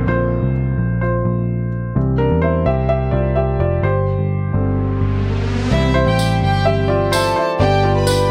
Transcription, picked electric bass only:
0.07 0.40 A#1 medium
0.43 0.76 C2 medium
0.78 1.22 A#1 medium
1.25 1.92 A#1 medium
1.96 2.29 C2 loud
2.31 2.64 E2 medium
2.66 3.10 C2 medium
3.13 3.57 C2 medium
3.59 3.82 F1 medium
3.83 4.16 G1 loud
4.19 4.52 G1 medium
4.54 4.98 G1 medium
5.01 5.68 G1 medium
5.71 6.04 C2 loud
6.07 6.40 A1 loud
6.43 7.32 G1 medium
7.60 8.30 G1 loud

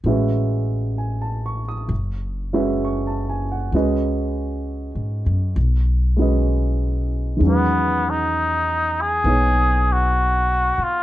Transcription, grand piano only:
0.06 1.90 G#3 soft
0.06 1.91 C#4 soft
0.06 1.91 F#4 soft
0.06 1.91 B4 soft
0.06 1.91 E5 soft
0.98 1.42 G#5 soft
1.22 1.61 A5 soft
1.46 1.73 C#6 soft
1.68 2.00 D#6 soft
2.53 3.73 G#3 soft
2.53 3.73 C#4 soft
2.53 3.73 F#4 soft
2.53 3.74 B4 soft
2.53 3.75 E5 soft
2.84 3.26 C#6 soft
3.07 3.45 A5 soft
3.29 3.57 G#5 soft
3.52 3.83 F#5 soft
3.74 5.56 G#3 soft
3.74 5.57 C#4 soft
3.74 5.57 F#4 soft
3.74 5.57 B4 soft
3.74 5.57 D#5 medium
6.17 7.37 G#3 soft
6.17 7.40 C#4 soft
6.17 7.41 F#4 soft
6.17 7.42 B4 soft
6.22 7.42 D#5 soft
7.37 11.03 D#3 soft
7.37 11.03 G#3 soft
7.42 11.03 F#3 soft
7.42 11.03 C#4 soft
7.48 11.03 B4 soft
9.25 11.03 B3 soft
9.25 11.03 D#4 soft
9.25 11.03 G#4 soft
9.25 11.03 C#5 soft

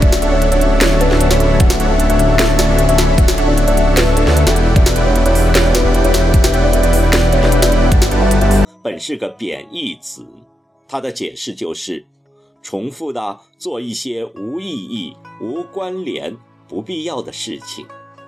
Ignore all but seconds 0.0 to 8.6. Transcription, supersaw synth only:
0.02 0.13 D4 medium
0.02 0.13 A4 medium
0.02 0.13 C#5 medium
0.02 0.13 E5 medium
0.22 0.49 D4 medium
0.22 0.49 A4 medium
0.22 0.49 C#5 medium
0.22 0.49 E5 medium
0.22 0.49 F#5 medium
0.51 0.79 D4 medium
0.51 0.79 A4 medium
0.51 0.79 C#5 medium
0.51 0.79 E5 medium
0.51 0.79 F#5 loud
0.81 1.08 D4 medium
0.81 1.08 A4 medium
0.81 1.08 C#5 medium
0.81 1.08 E5 medium
0.81 1.08 A5 loud
1.11 1.28 D4 medium
1.11 1.28 A4 medium
1.11 1.28 C#5 medium
1.11 1.28 E5 medium
1.11 1.28 F#5 loud
1.30 1.58 D4 medium
1.30 1.58 A4 medium
1.30 1.58 C#5 medium
1.30 1.58 E5 medium
1.30 1.58 B5 loud
1.60 1.71 D4 medium
1.60 1.71 A4 medium
1.60 1.71 C#5 medium
1.80 2.07 D4 medium
1.80 2.07 A4 medium
1.80 2.07 C#5 medium
1.80 2.07 E5 medium
1.80 2.07 F#5 medium
2.10 2.37 D4 medium
2.10 2.37 A4 medium
2.10 2.37 C#5 medium
2.10 2.37 E5 medium
2.10 2.37 F#5 loud
2.39 2.66 D4 medium
2.39 2.66 A4 medium
2.39 2.66 C#5 medium
2.39 2.66 E5 medium
2.39 2.66 A5 loud
2.69 2.86 D4 medium
2.69 2.86 A4 medium
2.69 2.86 C#5 medium
2.69 2.86 E5 medium
2.69 2.86 F#5 loud
2.89 3.16 D4 medium
2.89 3.16 A4 medium
2.89 3.16 C#5 medium
2.89 3.16 E5 medium
2.89 3.16 B5 loud
3.18 3.29 D4 medium
3.18 3.29 A4 medium
3.18 3.29 C#5 medium
3.18 3.29 E5 medium
3.18 3.29 F#5 loud
3.38 3.65 D4 medium
3.38 3.65 A4 medium
3.38 3.65 C#5 medium
3.38 3.65 E5 medium
3.38 3.65 F#5 medium
3.68 3.95 D4 medium
3.68 3.95 A4 medium
3.68 3.95 C#5 medium
3.68 3.95 E5 medium
3.68 3.95 F#5 loud
3.97 4.24 D4 medium
3.97 4.24 A4 medium
3.97 4.24 C#5 medium
3.97 4.24 E5 medium
3.97 4.24 A5 loud
4.27 4.44 D4 medium
4.27 4.44 A4 medium
4.27 4.44 C#5 medium
4.27 4.44 E5 medium
4.27 4.44 F#5 loud
4.46 4.73 E4 medium
4.46 4.73 B4 medium
4.46 4.73 D5 medium
4.46 4.73 F#5 medium
4.46 4.74 G5 medium
4.76 4.87 E4 medium
4.76 4.87 B4 medium
4.76 4.87 D5 medium
4.76 4.87 F#5 medium
4.76 4.87 G5 loud
4.95 5.23 E4 medium
4.95 5.23 B4 medium
4.95 5.23 D5 medium
4.95 5.23 F#5 medium
4.95 5.23 G5 medium
5.25 5.53 E4 medium
5.25 5.52 B4 medium
5.25 5.52 D5 medium
5.25 5.53 F#5 medium
5.25 5.52 G5 loud
5.55 5.82 E4 medium
5.55 5.82 B4 medium
5.55 5.82 D5 medium
5.85 6.02 E4 medium
5.85 6.02 B4 medium
5.85 6.02 D5 medium
5.85 6.02 F#5 medium
5.85 6.02 G5 loud
6.04 6.31 E4 medium
6.04 6.31 B4 medium
6.04 6.31 D5 medium
6.04 6.31 F#5 medium
6.04 6.31 G5 loud
6.34 6.45 E4 medium
6.34 6.44 B4 medium
6.34 6.44 D5 medium
6.34 6.45 F#5 medium
6.34 6.45 G5 loud
6.53 6.81 E4 medium
6.53 6.81 B4 medium
6.53 6.81 D5 medium
6.53 6.81 F#5 medium
6.53 6.81 G5 medium
6.83 7.10 E4 medium
6.83 7.10 B4 medium
6.83 7.10 D5 medium
6.83 7.10 F#5 medium
6.83 7.10 G5 loud
7.13 7.40 E4 medium
7.13 7.40 B4 medium
7.13 7.40 D5 medium
7.13 7.40 F#5 medium
7.13 7.40 G5 loud
7.42 7.60 E4 medium
7.42 7.60 B4 medium
7.42 7.60 D5 medium
7.42 7.60 F#5 medium
7.42 7.60 G5 loud
7.62 7.89 E4 medium
7.62 7.89 B4 medium
7.62 7.89 D5 medium
7.62 7.89 F#5 medium
7.62 7.89 G5 loud
7.92 8.02 G3 medium
7.92 8.02 G4 medium
7.92 8.02 B4 medium
7.92 8.02 F#5 medium
8.11 8.39 G3 medium
8.11 8.39 G4 medium
8.11 8.39 B4 medium
8.11 8.39 F#5 medium
8.11 8.39 A5 medium
8.41 8.65 G3 medium
8.41 8.65 G4 medium
8.41 8.65 B4 medium
8.41 8.65 F#5 medium
8.41 8.65 A5 loud

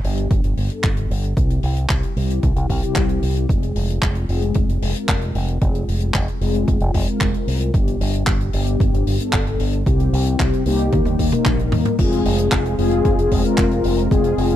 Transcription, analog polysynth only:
0.04 0.67 G2 medium
0.04 0.67 G3 medium
0.04 0.67 B3 medium
0.04 0.67 D4 medium
0.04 0.67 G4 loud
0.70 1.34 G2 medium
0.70 1.34 G3 medium
0.70 1.34 B3 medium
0.70 1.34 D4 medium
0.70 1.34 A4 medium
1.37 2.13 E4 medium
2.16 2.80 C3 medium
2.16 2.80 G3 medium
2.16 2.80 C4 medium
2.16 2.80 E4 medium
2.16 2.80 G4 loud
2.83 3.46 C3 loud
2.83 3.46 G3 medium
2.83 3.46 C4 medium
2.83 3.46 E4 medium
2.83 3.46 G4 loud
3.49 4.26 G#3 medium
3.49 4.26 C4 medium
3.49 4.26 F4 medium
3.49 4.26 G#4 medium
4.29 4.92 G#3 medium
4.29 4.92 C4 medium
4.29 4.92 F4 medium
4.29 4.92 G#4 loud
4.95 5.58 G#3 medium
4.95 5.58 C4 medium
4.95 5.58 F4 medium
4.95 5.58 A#4 medium
5.62 6.38 G#3 medium
5.62 6.38 G#4 medium
6.41 7.04 G#3 medium
6.41 7.04 C4 medium
6.41 7.04 F4 medium
6.41 7.04 G#4 loud
7.08 7.71 G#3 medium
7.08 7.71 C4 medium
7.08 7.71 F4 medium
7.08 7.71 A#4 medium
7.74 8.50 G2 medium
7.74 8.50 G3 medium
7.74 8.50 B3 medium
7.74 8.50 D4 medium
7.74 8.50 G4 medium
8.54 9.17 G2 medium
8.54 9.17 G3 medium
8.54 9.17 B3 medium
8.54 9.17 D4 medium
8.54 9.17 G4 loud
9.20 9.83 G2 medium
9.20 9.83 G3 medium
9.20 9.83 B3 medium
9.20 9.83 D4 medium
9.20 9.83 A4 medium
9.86 10.63 C3 medium
9.86 10.63 G3 medium
9.86 10.63 C4 medium
9.86 10.63 E4 medium
9.86 10.63 G4 medium
10.66 11.29 G3 medium
10.66 11.29 A#3 medium
10.66 11.29 D#4 medium
10.66 11.29 G4 loud
11.32 11.96 G3 medium
11.32 11.96 A#3 medium
11.32 11.96 D#4 medium
11.32 11.96 A#4 medium
11.99 12.75 G#3 medium
11.99 12.75 C4 medium
11.99 12.75 F4 medium
11.99 12.75 G#4 medium
12.78 13.42 G#3 medium
12.78 13.42 C4 medium
12.78 13.42 F4 medium
12.78 13.42 G#4 loud
13.45 14.08 G#3 medium
13.45 14.08 C4 medium
13.45 14.08 F4 medium
13.45 14.08 A#4 medium
14.11 14.55 G#3 medium
14.11 14.55 C4 medium
14.11 14.55 F4 medium
14.11 14.55 G#4 medium

